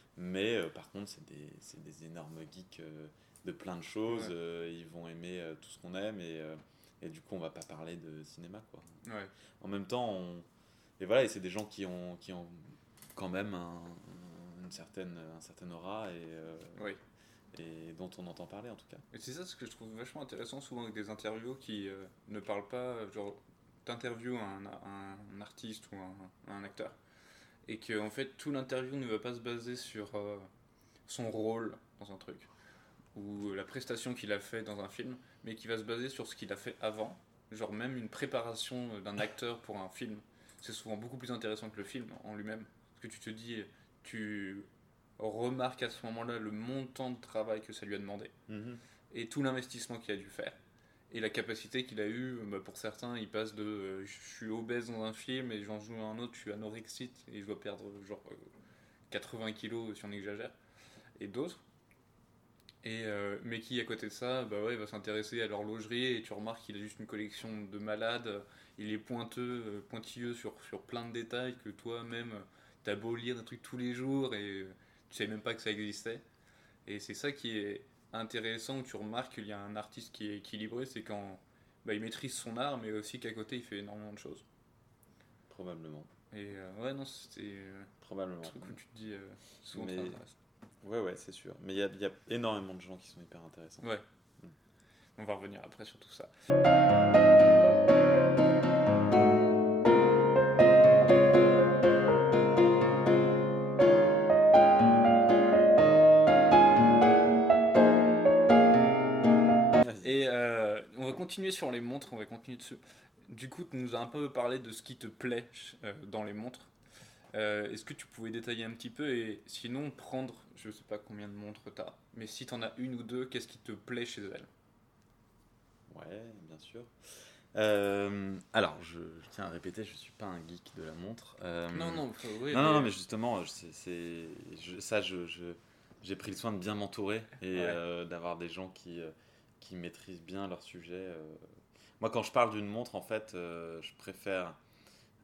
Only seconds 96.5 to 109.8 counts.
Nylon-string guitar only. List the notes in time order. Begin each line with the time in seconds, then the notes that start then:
Already playing: C#3 F3 C4 D#4
96.64 F3 C4 D#4
96.89 G#2
97.14 F3 C4 D#4
97.39 F3 C4 D#4
97.88 C#3 F3 C4 D#4
98.37 F3 C4 D#4
98.63 F3 C4 D#4
98.87 G#2
99.12 A3 D#4 F#4
99.85 C#3 G#3 C4 F4
100.59 G#3 C4 F4
100.84 C#3
101.08 G#3 C4 F4
101.33 G#3 C4 F4
101.83 C#3 G#3 C4 F4
102.32 G#3 C4 F4
102.57 G#3 C4 F4
102.81 C#3
103.06 G#3 C4 F4
103.80 D#3 G#3 C#4 F4
104.54 G#3 C#4 F4
104.79 A#2
105.29 G#3 C#4 F4
105.78 D#3
106.27 G#3 C#4 F4
106.51 G#3 C#4 F4
106.76 A#2
107.02 A#3 E4 G#4
107.74 F3 A#3 D#4 G#4
108.49 A#3 D#4 G#4
108.74 C3
109.23 A#3 D#4 G#4
109.73 D#3 A#3 C#4 F#4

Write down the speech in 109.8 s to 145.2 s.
Et euh, on va continuer sur les montres, on va continuer dessus. Du coup, tu nous as un peu parlé de ce qui te plaît euh, dans les montres. Euh, est-ce que tu pouvais détailler un petit peu et sinon prendre, je sais pas combien de montres tu as, mais si tu en as une ou deux, qu'est-ce qui te plaît chez elles? Ouais, bien sûr. Euh, alors, je, tiens à répéter, je suis pas un geek de la montre. Euh, non, non, oui, non, non, mais justement, c'est, ça, je, j'ai pris le soin de bien m'entourer et d'avoir des gens qui, qui maîtrisent bien leur sujet. Moi, quand je parle d'une montre, en fait, je préfère